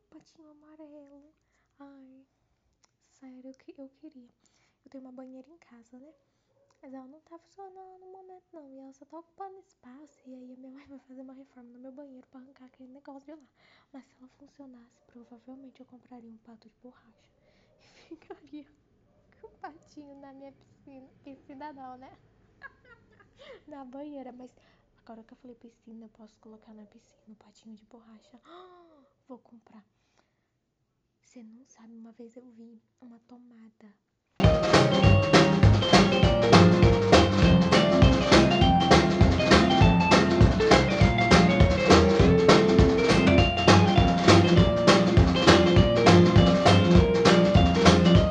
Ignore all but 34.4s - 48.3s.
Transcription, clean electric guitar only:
34.43 D#5
34.92 C5
35.03 C#5
35.82 C5
35.94 C#5
36.12 C5
36.24 D5
36.43 A#4
36.54 C5
36.83 A#4
37.14 C5
37.44 C5
37.74 D5
38.03 C5
38.21 D5
38.32 D#5
38.51 F5
38.62 G5
38.81 G5
39.40 D#5
39.51 F5
39.70 G5
39.82 A5
40.00 A5
40.60 A4
40.71 C5
40.88 D5
41.00 F5
41.18 F5
41.49 C#5
41.78 C5
41.88 A#4
42.20 A4
42.98 A#4
43.10 C5
43.28 D5
43.38 F5
43.57 F5
43.67 G#5
43.85 G5
43.96 F5
44.44 C5
44.56 D5
45.36 C5
45.47 D5
45.66 C5
45.78 D5
45.97 A#4
46.08 C5
46.38 D5
46.68 C5
46.97 A#4
47.28 D5
47.57 F5
47.76 A#4
47.87 C5
48.06 D5
48.16 D#5

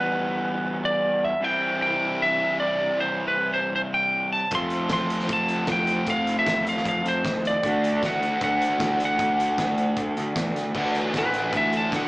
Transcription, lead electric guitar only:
Already playing: B4
0.85 D5
1.25 E5
1.44 G5
1.82 G5
2.22 E5
2.60 D5
3.00 C5
3.28 B4
3.54 C5
3.76 C5
3.94 G5
4.32 A5
4.55 C6
4.93 C6
5.33 A5
5.72 G5
6.10 F5
6.39 E5
6.69 F5
6.89 F5
7.08 C5
7.47 D5
8.06 F#5
8.44 F#5
9.05 F#5
11.18 B4
11.57 E5
11.77 A5
11.96 F#5

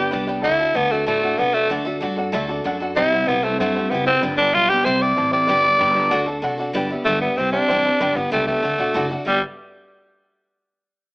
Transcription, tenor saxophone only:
0.44 E4
0.76 B3
0.91 A3
1.07 A3
1.38 B3
1.54 A3
2.96 E4
3.28 B3
3.43 A3
3.59 A3
3.90 B3
4.07 C4
4.37 D4
4.54 F4
4.69 G4
4.85 C5
5.02 D5
5.33 D5
7.05 A3
7.21 B3
7.37 C4
7.52 D4
8.16 B3
8.32 A3
8.47 A3
9.27 G3

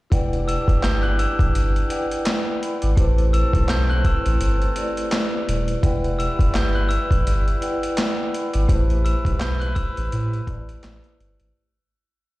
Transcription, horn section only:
0.12 E3 D4 G4
2.98 E3 C4 A4
5.82 G3 E4 B4
8.69 G3 E4 B4

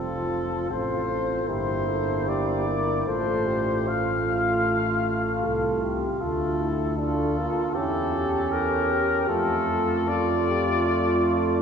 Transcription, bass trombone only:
Already playing: F1
0.69 A1
1.48 G1
3.07 A1
5.44 C2
6.21 D2
7.75 E2
9.30 F2

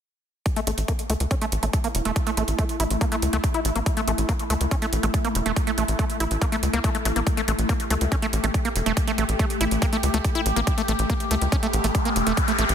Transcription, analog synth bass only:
0.67 A1
0.78 A1
1.10 C#2
1.20 C#2
1.52 A1
1.63 A1
1.95 E1
2.05 E1
2.37 A1
2.48 A1
2.80 A1
2.90 A1
3.22 C#2
3.33 C#2
3.65 A1
3.76 A1
4.07 A1
4.18 A1
4.50 C#2
4.61 C#2
4.93 A1
5.03 A1
5.35 E1
5.46 E1
5.78 A1
5.88 A1
6.20 A1
6.31 A1
6.63 C#2
6.73 C#2
7.05 A1
7.16 A1
7.48 A1
7.59 A1
7.90 C#2
8.01 C#2
8.33 A1
8.44 A1
8.76 E1
8.86 E1
9.18 A1
9.29 A1
9.61 A1
9.71 A1
10.03 C#2
10.14 C#2
10.46 A1
10.56 A1
10.88 A1
10.99 A1
11.31 C#2
11.42 C#2
11.73 A1
11.84 A1
12.16 E1
12.27 E1
12.59 A1
12.69 A1

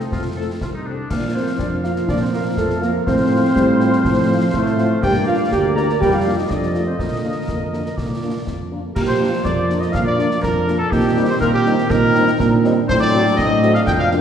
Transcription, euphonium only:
Already playing: F4
1.10 D4
1.35 C4
1.59 D4
1.84 F4
2.08 D4
2.21 C4
2.34 A#3
2.58 A3
2.83 A#3
3.07 C4
5.02 G4
5.27 F4
5.52 G4
5.77 A#4
6.01 G4
6.13 F4
6.38 D#4
6.50 D4
6.87 C4
6.98 A#3
8.95 G4
9.44 F4
9.93 D4
10.91 D#4
11.41 F4
11.90 D#4
12.39 D4

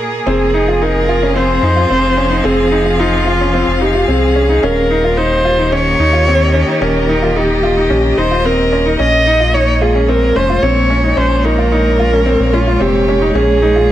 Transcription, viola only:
0.28 G#4
0.82 A#4
1.36 C5
2.45 G#4
3.00 F4
3.81 G4
4.09 G#4
4.64 A#4
5.17 C5
5.72 C#5
6.82 A#4
7.36 G4
8.17 C5
8.45 A#4
9.00 D#5
9.54 C#5
9.81 G#4
10.08 A#4
10.36 C5
10.62 C#5
11.17 C5
11.45 A#4
12.54 F4
12.81 G4
13.35 G#4

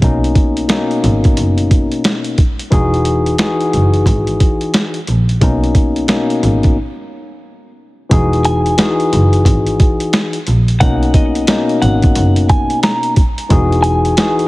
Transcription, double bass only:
0.02 B1
1.04 G#1
1.38 F#1
2.72 E1
3.74 F#1
4.06 G#1
5.08 A#1
5.42 B1
6.43 G#1
8.11 E1
9.13 F#1
9.46 G#1
10.48 A#1
10.81 B1
11.83 G#1
12.16 F#1
13.51 E1

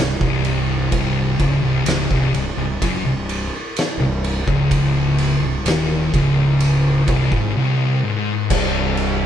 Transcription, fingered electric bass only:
Already playing: C1
0.21 C1
0.92 C1
1.39 C#1
1.62 C1
1.86 C#1
2.10 C1
2.32 C1
2.55 C1
2.82 F#1
3.02 C1
3.97 C1
4.47 C#1
5.40 C1
5.63 D#1
6.14 C#1
7.07 C1
7.32 G#1
8.50 C1

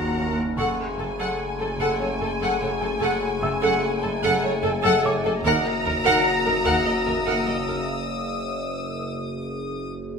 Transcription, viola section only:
Already playing: A#4
0.57 A4
0.99 A4
1.18 A4
1.59 A4
1.80 A4
2.01 A4
2.20 A4
2.40 A4
2.61 A4
2.80 A4
3.00 A4
3.40 A4
3.61 A4
4.03 A4
4.22 A4
4.41 A4
4.63 A4
4.82 A4
5.02 A4
5.24 A4
5.45 A#4
5.85 A#4
6.04 A#4
6.46 A#4
6.64 A#4
6.86 A#4
7.06 A#4
7.26 A#4
7.47 A#4
7.68 A#4

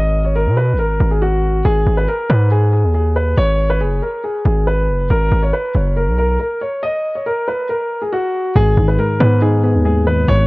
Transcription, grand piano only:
Already playing: D#5
0.25 C#5
0.35 A#4
0.57 B4
0.79 A#4
1.11 G#4
1.22 F#4
1.65 G#4
1.97 B4
2.08 A#4
2.30 B4
2.51 G#4
2.73 G#4
2.94 G#4
3.16 B4
3.38 C#5
3.70 B4
3.81 G#4
4.02 A#4
4.24 G#4
4.46 G#4
4.67 B4
5.10 A#4
5.43 C#5
5.53 B4
5.75 C#5
5.97 A#4
6.18 A#4
6.40 A#4
6.61 C#5
6.83 D#5
7.15 C#5
7.26 A#4
7.48 B4
7.69 A#4
8.02 G#4
8.12 F#4
8.56 G#4
8.88 B4
8.99 A#4
9.20 B4
9.42 G#4
9.63 G#4
9.85 G#4
10.07 B4
10.28 C#5

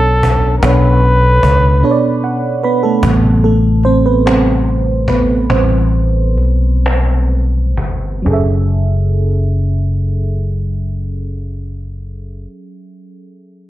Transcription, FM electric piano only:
Already playing: B2 B3 C#4 D4 A4 C#5
0.62 B2 B3 D4 A4 C#5
1.82 B2 B3 D4 A4 C#5
1.91 D5
2.24 F#5
2.63 B3 B4 B5
2.83 A3 A4
3.04 C3 G3 B3
3.44 A3 A4
3.85 C4 C5
4.06 B3 B4
4.26 C3 G3 C4 B4 C5
5.09 B3 B4
5.51 E3 G3 C4 B4 C5
8.22 F#3 C#4
8.27 G#4 A4
8.33 E5

